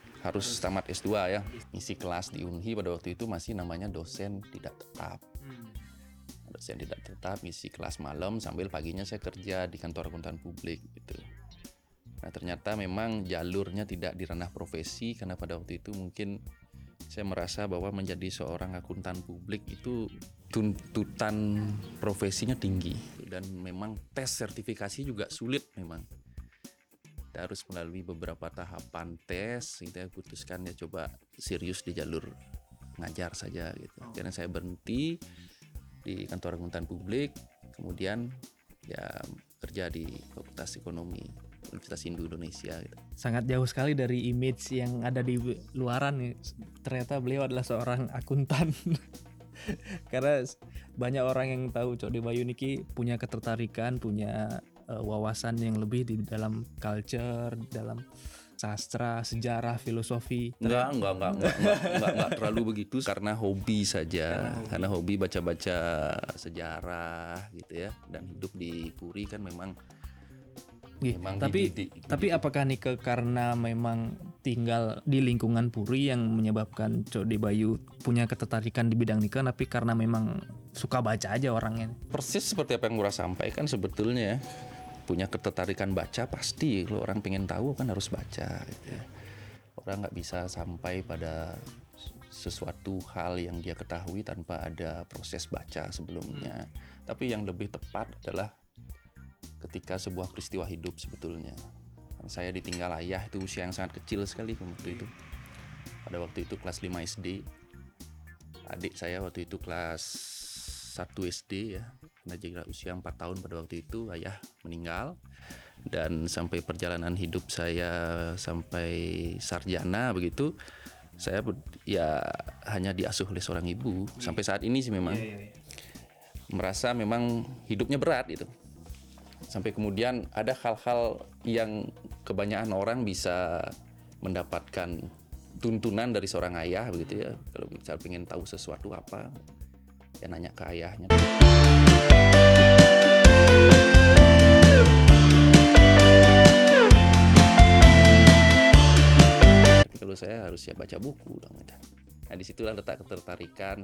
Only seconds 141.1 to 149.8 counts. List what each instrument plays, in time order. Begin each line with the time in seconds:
Already playing: picked electric bass E1
141.17 clean electric guitar A3 C4 E4 A4, ride
141.40 picked electric bass D2, clean electric guitar D3 D4 F4 A4, kick, crash
141.64 clean electric guitar D4 F4 A4, ride
141.86 clean electric guitar D3 D4 F4 A4, snare, ride
142.10 picked electric bass G1, clean electric guitar G3 B3 D4 B4, lead electric guitar E5, kick, ride
142.32 clean electric guitar G3 B3 D4 B4, lead electric guitar D5, ride
142.55 clean electric guitar G3 B3 D4 B4, ride
142.78 clean electric guitar G3 B3 D4 B4, snare, ride
143.02 clean electric guitar B3 D4 B4, ride
143.25 picked electric bass F1, clean electric guitar F3 A3 C4 F4 A4, lead electric guitar C5, kick, ride
143.47 clean electric guitar F4 A4, lead electric guitar B4, ride
143.52 clean electric guitar C4
143.70 clean electric guitar F3 A3 C4 F4 A4, lead electric guitar C5, snare, ride
143.94 picked electric bass F1, clean electric guitar C4 F4 A4, kick, ride
144.16 picked electric bass E1, clean electric guitar E2 E3 A3 C4 E4 A4, lead electric guitar D5, kick, ride
144.39 clean electric guitar E2 E3 A3 C4 E4 A4, ride
144.62 picked electric bass E2, clean electric guitar A3 C4 E4 A4, snare, ride
144.85 picked electric bass D2, clean electric guitar A3 C4 E4 A4, ride
145.08 picked electric bass D2, clean electric guitar D3 D4 F4 A4, kick, crash
145.30 clean electric guitar F4 A4, ride
145.34 clean electric guitar D4
145.53 clean electric guitar D3 D4 F4 A4, snare, ride
145.76 picked electric bass G1, clean electric guitar G3 B3 D4 B4, lead electric guitar E5, kick, ride
145.98 clean electric guitar G3 B3 D4, lead electric guitar D5, ride
146.02 clean electric guitar B4
146.22 clean electric guitar G3 B3 D4 B4, ride
146.44 clean electric guitar G3 B3 D4 B4, snare, ride
146.67 clean electric guitar B3 D4 B4, ride
146.91 picked electric bass F1, clean electric guitar F3 A3 C4 F4 A4, kick, ride
147.12 clean electric guitar C4 F4 A4, ride
147.34 clean electric guitar F3 A3 C4 F4 A4, snare, ride
147.58 picked electric bass F1, clean electric guitar C4 F4 A4, lead electric guitar F5, kick, ride
147.81 picked electric bass E1, clean electric guitar E2 E3 A3 C4 E4 A4, lead electric guitar E5, kick, ride
148.04 clean electric guitar E2 E3 A3 C4 E4 A4, ride
148.26 clean electric guitar A3 C4 E4 A4, snare, ride
148.49 clean electric guitar A3 C4 E4 A4, ride
148.72 picked electric bass D2, clean electric guitar D3 D4 F4 A4, kick, crash
148.94 clean electric guitar D4 F4 A4, ride
149.17 clean electric guitar D3 D4 F4 A4, snare, ride
149.41 picked electric bass G1, clean electric guitar G2 D3 G3 B3 D4 G4, lead electric guitar E5, kick, ride
149.64 clean electric guitar G3 B3 D4 G4, lead electric guitar D5, ride